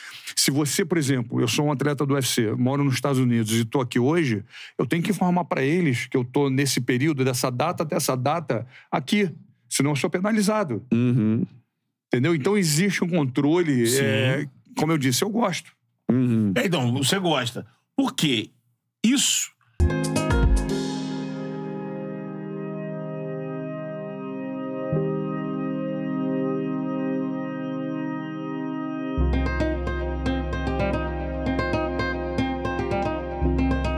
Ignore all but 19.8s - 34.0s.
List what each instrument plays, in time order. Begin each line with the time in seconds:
Already playing: synth keys D#3 G#3 C4 F4, analog synth pad F4 C5 G#5, synth texture G#4 G#5
19.90 nylon-string guitar C5
20.04 open hi-hat, shaker
20.16 nylon-string guitar D#4, open hi-hat, shaker
20.29 synth keys D#3 G#3 C4 F4, nylon-string guitar A#4, kick, cross-stick, open hi-hat, shaker
20.43 sub bass G1, kick
20.57 open hi-hat, shaker
20.67 synth keys D#3 G3 C4 G4, analog synth pad C4 G4 C5, synth texture D#4 D#5, crash
24.92 synth keys D#3 G3 C4
24.96 synth keys G4
29.17 synth keys C2 D#3 C4 F4, analog synth pad F4 C5 G5
29.33 nylon-string guitar C4
29.46 nylon-string guitar C5
29.60 nylon-string guitar D#4
29.87 nylon-string guitar C5
30.26 nylon-string guitar C4
30.53 nylon-string guitar C5
30.67 nylon-string guitar G4
30.79 nylon-string guitar G3
30.93 nylon-string guitar D#4
31.46 nylon-string guitar C4
31.59 nylon-string guitar C5
31.73 nylon-string guitar D#4
31.99 nylon-string guitar C5
32.38 nylon-string guitar C4
32.65 nylon-string guitar C5
32.79 nylon-string guitar G4
32.91 nylon-string guitar G3
33.05 nylon-string guitar D#4
33.41 synth keys C2 D#3 C4, analog synth pad A#4
33.45 synth keys F4
33.58 nylon-string guitar C4
33.71 nylon-string guitar C5
33.84 nylon-string guitar D#4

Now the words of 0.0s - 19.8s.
Se você, por exemplo, eu sou um atleta do UFC, moro nos Estados Unidos e estou aqui hoje, eu tenho que informar para eles que eu estou nesse período, dessa data até essa data, aqui. Senão eu sou penalizado. Uhum. Entendeu? Então existe um controle. é, como eu disse, eu gosto. É, Então, você gosta. Por quê? Isso